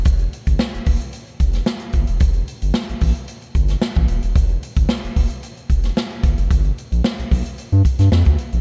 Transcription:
<<
  \new Staff \with { instrumentName = "Analog synth bass" } { \clef bass \time 4/4 \key f \mixolydian \tempo 4 = 112 f,,8 r16 g,,16 r16 f,,16 f,,16 r8. f,,8 r8 g,,16 e,,16 | f,,8 r16 g,,16 r16 a,,16 a,,16 r8. g,,8 r16 a,,16 ees,,16 e,,16 | f,,8 r16 g,,16 r16 f,,16 f,,16 r8. f,,8 r8 g,,16 fis,,16 | g,,8 r16 ais,,16 r16 b,,16 b,,16 r8 g,16 r16 g,16 f,16 d,16 r16 ais,,16 | }
  \new DrumStaff \with { instrumentName = "Drums" } \drummode { \time 4/4 <hh bd>16 hh16 hh16 <hh bd>16 sn16 hh16 <hho bd>16 hh16 hh16 hh16 <hh bd>16 <hh sn>16 sn16 hh16 <hh bd>16 hh16 | <hh bd>16 hh16 hh16 hh16 sn16 hh16 <hho bd>16 hh16 hh16 hh16 <hh bd>16 <hh sn>16 sn16 <hh bd>16 hh16 hh16 | <hh bd>16 hh16 hh16 <hh bd>16 sn16 hh16 <hho bd>16 hh16 hh16 hh16 <hh bd>16 <hh sn>16 sn16 hh16 <hh bd>16 hh16 | <hh bd>16 hh16 hh16 hh16 sn16 hh16 <hho bd>16 hh16 hh16 hh16 <hh bd>16 <hh sn>16 sn16 <hh bd>16 hh16 hh16 | }
>>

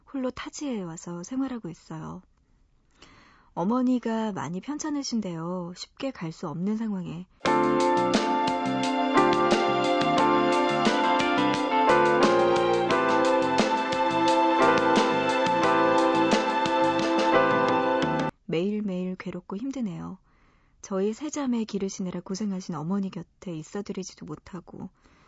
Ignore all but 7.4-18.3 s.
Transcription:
<<
  \new Staff \with { instrumentName = "String section" } { \time 4/4 \key d \dorian \tempo 4 = 88 <c' d' f''>1~ | <c' d' f''>2. <des' bes' g''>4 | <e' c'' a''>1~ | <e' c'' a''>1 | }
  \new Staff \with { instrumentName = "Clean electric guitar" } { \time 4/4 \key d \dorian r1 | r4 <d' b'>16 <e' c''>16 <f' d''>16 <d' b'>8 <c' a'>8. r4 | r1 | r1 | }
  \new Staff \with { instrumentName = "Grand piano" } { \time 4/4 \key d \dorian <c' d' f' a'>2 r8 <c' d' f' g'>4. | <c' d' f' a'>2 r8 <c' d' f' b'>8 <des' f' aes' c''>4 | <c' e' g' b'>2 r8 <c' e' g' bes' b'>4. | <c' e' g' b'>2 r8 <c' e' g' b'>4. | }
  \new Staff \with { instrumentName = "Fingered electric bass" } { \clef bass \time 4/4 \key d \dorian d,8 r16 b,,16 r8. c,16 r8 d,8 r16 c,16 r16 ees,16 | d,8 r16 d,16 r8. c,16 r8 d,8 bes,,8 bes,,8 | a,,8 r16 f,,16 r8. g,,16 r8 a,,8 r16 g,,16 r16 bes,,16 | a,,8 r16 a,,16 r8. g,,16 r8 a,,8 r8 ees,8 | }
  \new DrumStaff \with { instrumentName = "Drums" } \drummode { \time 4/4 <hh bd>16 hh16 hh16 hh16 <hh sn>8 <hh bd>16 hh16 hh8 hh16 <hh bd>16 <hh sn>8 hh16 <hh bd>16 | <hh bd>8 hh16 hh16 <hh sn>16 hh16 <hh bd>16 hh16 <hh bd>8 hh16 hh16 <hh sn>16 hh16 <hh bd>16 hh16 | <hh bd>16 <hh sn>16 hh16 hh16 <hh sn>16 hh16 <hh bd>16 hh16 hh8 hh16 <hh bd>16 <hh sn>8 hh16 <hh bd>16 | <hh bd>8 hh16 hh16 <hh sn>16 hh16 <hh bd>16 hh16 <bd sn>16 sn8 tommh16 toml8 tomfh16 tomfh16 | }
>>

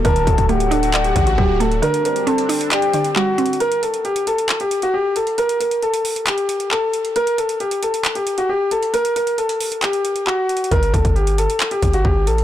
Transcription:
<<
  \new Staff \with { instrumentName = "Flute" } { \time 4/4 \key g \minor \tempo 4 = 135 a''4 fis''2. | r2 g''4 r4 | r1 | r1 |
r1 | r1 | r1 | }
  \new Staff \with { instrumentName = "Grand piano" } { \time 4/4 \key g \minor bes'8 a'8 g'8 a'8. g'8 fis'16 g'8 a'8 | bes'8 bes'8 a'4 g'4 fis'4 | bes'8 a'8 g'8 a'8. g'8 fis'16 g'8 a'8 | bes'8 bes'8 a'4 g'4 a'4 |
bes'8 a'8 g'8 a'8. g'8 fis'16 g'8 a'8 | bes'8 bes'8 a'4 g'4 fis'4 | bes'8 a'8 g'8 a'8. g'8 fis'16 g'8 a'8 | }
  \new Staff \with { instrumentName = "Analog synth pad" } { \time 4/4 \key g \minor << { <fis a fis'>1 | <g c' d'>1 | r1 | r1 |
r1 | r1 | r1 | } \\ { d1~ | d1 | r1 | r1 |
r1 | r1 | r1 | } >> }
  \new Staff \with { instrumentName = "Synth pluck" } { \time 4/4 \key g \minor d4 a8 d'8 d''8 d8 fis8 a8 | d4 c'8 d'8 d''8 d8 g8 c'8 | r1 | r1 |
r1 | r1 | r1 | }
  \new Staff \with { instrumentName = "808-style bass" } { \clef bass \time 4/4 \key g \minor d,,8 d,,16 d,,4.~ d,,16 a,,8 d,,4 | r1 | r1 | r1 |
r1 | r1 | g,,8 g,,16 g,,4 r8. g,,8 g,,8 a,,8 | }
  \new DrumStaff \with { instrumentName = "Drums" } \drummode { \time 4/4 <hh bd>16 hh16 <hh bd>16 <hh bd>16 hh16 hh16 hh16 hh16 <hc hh>16 hh16 <hh bd>16 hh16 bd8 hh16 hh16 | hh16 hh16 hh16 hh16 hh16 hh16 hho16 hh16 <hc hh>16 hh16 hh16 hh16 \tuplet 3/2 { hc16 r16 r16 hh16 hh16 hh16 } | hh16 hh16 hh16 hh16 hh16 hh16 hh16 hh16 <hc hh>16 hh16 hh16 hh16 r8 hh16 hh16 | hh16 hh16 hh16 hh16 hh16 hh16 hho16 hh16 <hc hh>16 hh16 hh16 hh16 hc8 hh16 hh16 |
hh16 hh16 hh16 hh16 hh16 hh16 hh16 hh16 <hc hh>16 hh16 hh16 hh16 r8 hh16 hh16 | hh16 hh16 hh16 hh16 hh16 hh16 hho16 hh16 <hc hh>16 hh16 hh16 hh16 \tuplet 3/2 { hc16 r16 r16 hh16 hh16 hh16 } | <hh bd>16 hh16 <hh bd>16 <hh bd>16 hh16 hh16 hh16 hh16 <hc hh>16 hh16 <hh bd>16 hh16 bd8 hh16 hh16 | }
>>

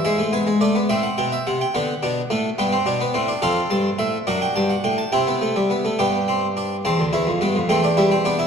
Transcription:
<<
  \new Staff \with { instrumentName = "Harpsichord" } { \time 6/8 \key e \phrygian \tempo 4. = 71 << { e''8 gis''8 d''8 e''16 fis''16 g''16 e''16 fis''16 g''16 | fis''4. g''4. | \key c \major f''8 a''8 e''8 fis''16 g''16 a''16 fis''16 g''16 a''16 | g''4. g''4. |
a''4. g''4. | } \\ { r2. | r2. | a'4. fis'4. | e'4. g'4. |
r8 e'8 b8 c'16 d'16 e'16 c'16 d'16 e'16 | } >> }
  \new Staff \with { instrumentName = "Harpsichord" } { \clef bass \time 6/8 \key e \phrygian << { gis16 a16 b16 gis16 a16 b16 c'4. | b8 d'8 a8 b16 c'16 d'16 b16 c'16 d'16 | \key c \major c'4. d'4. | c'16 b16 a16 g16 b16 a16 b8 c'8 d'8 |
c'4. a8 g8 b8 | } \\ { gis,4. a,8 b,8 c8 | d8 b,8 a,8 g,8 b,8 a,8 | f,8 g,8 a,8 fis,8 g,8 a,8 | c4. g,4. |
e,16 d,16 e,16 f,16 g,16 f,16 e,4. | } >> }
>>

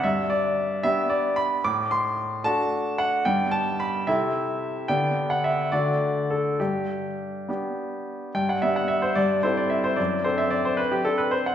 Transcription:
\new Staff \with { instrumentName = "Grand piano" } { \time 6/8 \key g \major \tempo 4. = 74 << { e''8 d''4 e''8 d''8 b''8 | d'''8 c'''4 a''4 fis''8 | g''8 a''8 b''8 e''8 r4 | g''8. fis''16 e''8 d''4 a'8 |
g'2~ g'8 r8 | g''16 fis''16 e''16 fis''16 e''16 c''16 d''8 c''16 d''16 e''16 c''16 | d''8 c''16 e''16 d''16 c''16 b'16 g'16 a'16 b'16 c''16 fis''16 | } \\ { g,4. <b d' g'>4. | a,4. <a d' fis'>4. | <g, b d' g'>4. <c c' e' a'>4. | <d b d' g'>4. <d a d' fis'>4. |
g,4. <b d' g'>4. | g,8 <b d' g'>4 g,8 <c' e' a'>4 | fis,8 <c' d' a'>4. <c' d'>4 | } >> }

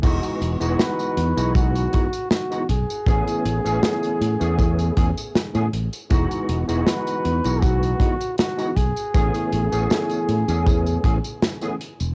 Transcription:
<<
  \new Staff \with { instrumentName = "Flugelhorn" } { \time 4/4 \key e \major \tempo 4 = 79 r4 b'4 fis'4 fis'8 gis'8~ | gis'2.~ gis'8 r8 | r4 b'4 fis'4 fis'8 gis'8~ | gis'2.~ gis'8 r8 | }
  \new Staff \with { instrumentName = "Tine electric piano" } { \time 4/4 \key e \major <e gis b dis' fis'>8. <e gis b dis' fis'>4 <e gis b dis' fis'>8. <e gis b dis' fis'>16 r8 <e gis b dis' fis'>16 r8 | <e a b cis' gis'>8. <e a b cis' gis'>4 <e a b cis' gis'>8. <e a b cis' gis'>16 r8 <e a b cis' gis'>16 r8 | <e gis b dis' fis'>8. <e gis b dis' fis'>4 <e gis b dis' fis'>8. <e gis b dis' fis'>16 r8 <e gis b dis' fis'>16 r8 | <e a b cis' gis'>8. <e a b cis' gis'>4 <e a b cis' gis'>8. <e a b cis' gis'>16 r8 <e a b cis' gis'>16 r8 | }
  \new Staff \with { instrumentName = "Fingered electric bass" } { \clef bass \time 4/4 \key e \major e,,16 r16 e,,16 e,,16 r8 e,16 b,,8. r4 b,,16 r16 | a,,16 r16 a,,16 a,,16 r8 a,16 e,8. e,16 r8 a,16 a,,16 r16 | e,,16 r16 e,,16 e,,16 r8 e,16 b,,8. r4 b,,16 r16 | a,,16 r16 a,,16 a,,16 r8 a,16 e,8. a,,16 r4 e,,16 | }
  \new DrumStaff \with { instrumentName = "Drums" } \drummode { \time 4/4 <cymc hh bd tamb>16 <hh tamb>16 hh16 <hh tamb>16 <hh sn tamb>16 <hh tamb>16 hh16 <hh tamb>16 <hh bd tamb>16 <hh tamb>16 <hh bd>16 <hh tamb>16 <hh sn tamb>16 <hh tamb>16 <hh bd>16 <hh tamb>16 | <hh bd tamb>16 <hh tamb>16 hh16 <hh tamb>16 <hh sn tamb>16 <hh tamb>16 hh16 <hh tamb>16 <hh bd tamb>16 <hh tamb>16 <hh bd>16 <hh tamb>16 <hh sn tamb>16 <hh tamb>16 hh16 <hh tamb>16 | <hh bd tamb>16 <hh tamb>16 hh16 <hh tamb>16 <hh sn tamb>16 <hh tamb>16 hh16 <hh tamb>16 <hh bd tamb>16 <hh tamb>16 <hh bd>16 <hh tamb>16 <hh sn tamb>16 <hh tamb>16 <hh bd>16 <hh tamb>16 | <hh bd tamb>16 <hh tamb>16 hh16 <hh tamb>16 <hh sn tamb>16 <hh tamb>16 hh16 <hh tamb>16 <hh bd tamb>16 <hh tamb>16 <hh bd>16 <hh tamb>16 <hh sn tamb>16 <hh tamb>16 hh16 <hh tamb>16 | }
>>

